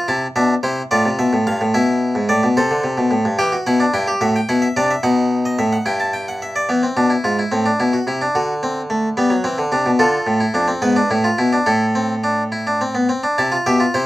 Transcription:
0.08 C3 E4 A5
0.36 B2 D4 E5
0.63 C3 E4 C5
0.91 A2 F4 D5
1.05 C3
1.19 B2 E5
1.33 A2
1.47 G2 F5
1.61 A2
1.74 B2 E4 E5
2.15 G#2
2.29 A2 D5
2.43 B2
2.57 C3 A4 C5
2.71 D3
2.84 C3
2.98 B2
3.11 A2
3.25 G2
3.39 E3 G4 G5
3.52 F#4
3.66 B2 E4 F#5
3.80 D4
3.94 G2 E4 G5
4.08 G4
4.21 A2 F#4 E5
4.36 G5
4.49 B2 E4 F#5
4.62 E5
4.77 C3 D4 D5
4.91 E5
5.03 B2 D#4 F#5
5.45 D#5
5.59 A2 E5
5.73 F#5
5.86 G2 E4 G5
6.00 A5
6.13 G5
6.28 F#5
6.42 E5
6.56 D5
6.69 E3 B3
6.83 C4
6.97 B2 D4
7.10 E4
7.24 G#2 F4
7.39 E4
7.52 A2 C4
7.66 D4
7.80 B2 E4
7.93 F#4
8.07 C3 E4
8.21 D4
8.35 D3 F#4
8.63 C4
8.90 A3
9.17 G3 B3
9.30 F#3
9.44 E3 C4
9.58 D3
9.72 C3 D4
9.86 B2
9.99 D3 F4 A4
10.27 A2
10.40 E4
10.54 F2 D4
10.68 C4
10.82 G#2 B3 B4
10.96 D4
11.10 A2 E4
11.24 F4
11.38 B2 E4
11.53 D4
11.66 A2 E4 A4
11.95 C4
12.24 D4
12.52 E4
12.67 D4
12.81 C4
12.95 B3
13.09 C4
13.23 D4
13.38 C3 E4 A5
13.52 F4
13.66 B2 G4 E5
13.80 F4
13.94 C3 E4 C5

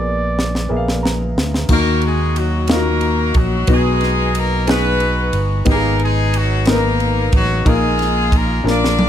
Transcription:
Already playing: A#1 A#2 B3 G#4 A#4 D5
0.39 snare
0.55 snare
0.69 A#1 B3 G#4 A#4 E5
0.77 F5
0.88 snare
1.03 A#5, snare
1.36 D2, snare
1.54 snare
1.69 D#2 D#3 A#3 D#4 F#4 A#4, kick, crash
2.02 ride
2.06 G#3 G#4
2.36 F#3 F#4, ride
2.68 A#3 D#4 F4 F#4 A#4, snare, ride
2.76 F#4
3.01 ride
3.34 A#1 F#3 F#4, kick, ride
3.67 B1 B2 B3 D#4 F#4, kick, ride
3.72 G#3 B3 D#4 G#4
4.01 snare, ride
4.35 ride
4.39 A#3 A#4
4.67 B3 D#4 F#4 G#4 B4, snare, ride
5.00 ride
5.33 G1, ride
5.65 G#1 G#2 B3 D#4 G4, kick, ride
5.70 A#3 G#4 A#4
5.99 ride
6.04 G#3 G#4
6.34 F#3 F#4, ride
6.65 A#3 D#4 A#4, snare, ride
6.70 A#3 B3 A#4
7.00 ride
7.32 A1 F#3 F#4, kick, ride
7.65 A#1 A#2 G#3 D#4 F4 G#4 A#4, kick, ride
7.99 snare, ride
8.32 kick, ride
8.37 A#3 A#4
8.64 A#1 A#3 D4 F4 A#4, snare
8.70 D4 D5
8.84 snare
8.99 high tom

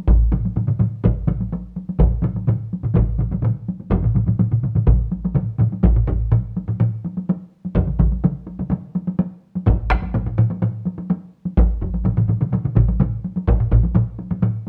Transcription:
0.08 taiko, taiko low-mid, taiko mid, taiko high
0.32 taiko low-mid, taiko mid, taiko high
0.45 taiko high
0.56 taiko low-mid, taiko mid, taiko high
0.68 taiko low-mid, taiko mid
0.79 taiko low-mid, taiko mid, taiko high
1.04 taiko, taiko low-mid, taiko mid, taiko high
1.27 taiko low-mid, taiko mid, taiko high
1.40 taiko high
1.52 taiko high
1.76 taiko high
1.89 taiko high
1.99 taiko, taiko low-mid, taiko mid, taiko high
2.23 taiko low-mid, taiko mid, taiko high
2.36 taiko high
2.47 taiko low-mid, taiko mid, taiko high
2.73 taiko high
2.83 taiko low-mid, taiko mid
2.95 taiko, taiko low-mid, taiko mid, taiko high
3.18 taiko low-mid, taiko mid, taiko high
3.31 taiko low-mid, taiko mid, taiko high
3.42 taiko low-mid, taiko mid, taiko high
3.68 taiko high
3.81 taiko high
3.90 taiko, taiko low-mid, taiko mid, taiko high
4.02 taiko low-mid, taiko mid
4.15 taiko low-mid, taiko mid, taiko high
4.26 taiko low-mid, taiko mid, taiko high
4.39 taiko low-mid, taiko mid, taiko high
4.51 taiko low-mid, taiko mid
4.63 taiko low-mid, taiko mid, taiko high
4.75 taiko low-mid, taiko mid, taiko high
4.87 taiko, taiko low-mid, taiko mid, taiko high
5.12 taiko high
5.25 taiko high
5.35 taiko low-mid, taiko mid, taiko high
5.58 taiko low-mid, taiko mid, taiko high
5.72 taiko high
5.84 taiko, taiko low-mid, taiko high
5.96 taiko low-mid
6.07 taiko, taiko low-mid, taiko high
6.32 taiko low-mid, taiko high
6.57 taiko high
6.68 taiko low-mid, taiko high
6.80 taiko low-mid, taiko high
7.05 taiko high
7.17 taiko high
7.29 taiko high
7.65 taiko high
7.75 taiko, taiko mid, taiko high
7.87 taiko mid
7.99 taiko, taiko mid, taiko high
8.12 taiko high
8.24 taiko mid, taiko high
8.47 taiko high
8.59 taiko mid, taiko high
8.70 taiko mid, taiko high
8.95 taiko high
9.07 taiko high
9.19 taiko high
9.55 taiko high
9.66 taiko, taiko low-mid, taiko high
9.90 taiko rim, taiko, taiko high
10.02 taiko high
10.14 taiko low-mid, taiko high
10.26 taiko low-mid
10.38 taiko low-mid, taiko high
10.50 taiko high
10.62 taiko low-mid, taiko high
10.85 taiko high
10.98 taiko high
11.10 taiko high
11.45 taiko high
11.57 taiko, taiko high
11.81 taiko, taiko high
11.94 taiko high
12.05 taiko low-mid, taiko mid, taiko high
12.17 taiko low-mid, taiko mid
12.29 taiko low-mid, taiko mid, taiko high
12.41 taiko low-mid, taiko mid, taiko high
12.53 taiko low-mid, taiko mid, taiko high
12.65 taiko low-mid, taiko mid
12.76 taiko, taiko low-mid, taiko mid, taiko high
12.88 taiko high
13.00 taiko low-mid, taiko mid, taiko high
13.24 taiko high
13.36 taiko high
13.47 taiko, taiko low-mid, taiko high
13.60 taiko low-mid
13.71 taiko, taiko low-mid, taiko high
13.83 taiko high
13.95 taiko low-mid, taiko high
14.19 taiko high
14.31 taiko low-mid, taiko high
14.42 taiko low-mid, taiko high

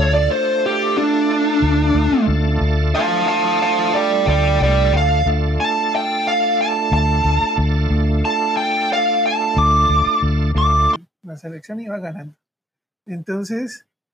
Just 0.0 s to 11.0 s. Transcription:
Already playing: D2 A3 D4 F4 A4 C#5
0.14 D5
0.31 C5
0.66 G4
0.97 D4
1.62 D2
1.95 D2
2.28 D2
2.61 D2
2.95 F5 A5
3.28 F5 A5
3.62 F5 A5
3.95 D5 G5
4.27 D2 D5 G5
4.61 C2 D5 G5
4.92 D2
4.97 F5
5.25 D2 A3 D4 F4 A4
5.60 A5
5.96 G5
6.27 F5
6.61 A5
6.92 D2 A5
7.25 D2
7.58 D2
7.90 D2
8.25 A5
8.57 G5
8.93 F5
9.26 A5
9.57 D2 D6
9.89 D2
10.06 muted fingered electric bass stroke
10.22 D2
10.54 D2 A3 D4 F4 A4 D6

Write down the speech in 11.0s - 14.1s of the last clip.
la selección iba ganando. Entonces